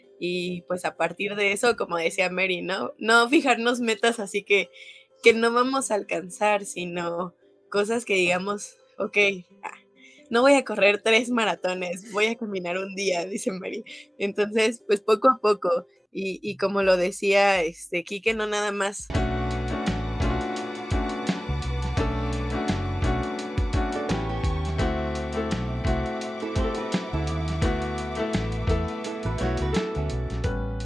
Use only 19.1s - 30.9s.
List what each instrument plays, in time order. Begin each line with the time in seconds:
Already playing: nylon-string guitar C#4 F#4, string section F#5
19.14 fingered electric bass B1, grand piano A3 C#4 D4 F#4, string section B4 A5 D6, kick, closed hi-hat
19.51 closed hi-hat
19.68 grand piano A3 C#4 D4, closed hi-hat
19.73 grand piano F#4
19.86 fingered electric bass A1, snare, closed hi-hat
20.20 fingered electric bass B1, grand piano A3 C#4 D4 F4, kick, closed hi-hat
20.30 grand piano F#4
20.41 closed hi-hat
20.56 closed hi-hat
20.75 closed hi-hat
20.91 grand piano A3 C#4 D4 F#4, kick, closed hi-hat
21.09 closed hi-hat
21.27 snare, closed hi-hat
21.49 fingered electric bass C#2
21.62 fingered electric bass C2, closed hi-hat
21.82 snare, closed hi-hat
21.97 fingered electric bass B1, grand piano A3 C#4 D4 A4, kick, closed hi-hat
22.33 closed hi-hat
22.50 grand piano A3 C#4 D4, closed hi-hat
22.54 grand piano F#4
22.68 fingered electric bass F#1, snare, closed hi-hat
23.02 fingered electric bass B1, grand piano A3 C#4 D4 F#4, kick, closed hi-hat
23.23 closed hi-hat
23.39 closed hi-hat
23.58 kick, closed hi-hat
23.73 grand piano A3 C#4 D4 F#4, kick, closed hi-hat
23.92 nylon-string guitar A4 D5, closed hi-hat
24.08 fingered electric bass A1, grand piano B3 C#4 E4 G4, nylon-string guitar F#4 B4, string section G5 C#6, snare, closed hi-hat
24.29 nylon-string guitar C#4 G4
24.44 fingered electric bass D#2, kick, closed hi-hat
24.65 snare, closed hi-hat
24.78 fingered electric bass D2, grand piano A3 C4 E4 F#4, string section C4 E5 F#5 D6, kick, closed hi-hat
25.15 closed hi-hat
25.33 grand piano A3 C4 E4, closed hi-hat
25.37 grand piano A4
25.51 fingered electric bass B1, snare, closed hi-hat
25.84 fingered electric bass C2, grand piano A3 C4 E4 F#4, kick, closed hi-hat
26.06 closed hi-hat
26.21 closed hi-hat
26.40 nylon-string guitar E4 A4, closed hi-hat
26.55 grand piano A3 C4 E4 G4, nylon-string guitar F#4 C5, kick, closed hi-hat
26.64 grand piano A4
26.75 nylon-string guitar F#4 B4, closed hi-hat
26.92 snare, closed hi-hat
27.13 fingered electric bass D2, nylon-string guitar E4 A4
27.27 fingered electric bass D#2, closed hi-hat
27.48 snare, closed hi-hat
27.61 fingered electric bass D2, grand piano A3 B3 E4 F#4, string section B4, kick, closed hi-hat
27.82 closed hi-hat
27.98 closed hi-hat
28.15 grand piano A3 B3 E4 A4, closed hi-hat
28.33 fingered electric bass A1, snare, closed hi-hat
28.52 closed hi-hat
28.67 fingered electric bass E2, grand piano A3 B3 E4 A4, kick, closed hi-hat
28.88 closed hi-hat
29.04 nylon-string guitar E4 A4, closed hi-hat
29.23 fingered electric bass A1, nylon-string guitar F#4 B4, closed hi-hat
29.38 fingered electric bass B1, grand piano A3 B3 E4 F#4, nylon-string guitar F#4 C#5, closed hi-hat
29.43 snare
29.57 fingered electric bass C#2, closed hi-hat
29.62 nylon-string guitar F#4 B4
29.72 grand piano A4, snare, closed hi-hat
29.77 nylon-string guitar E4 A4
29.95 fingered electric bass D2, nylon-string guitar C#4 F#4, closed hi-hat
30.10 fingered electric bass B1, closed hi-hat
30.30 fingered electric bass A#1, snare, closed hi-hat
30.44 fingered electric bass A1, grand piano G3 B3 C#4 B4, kick, closed hi-hat
30.80 closed hi-hat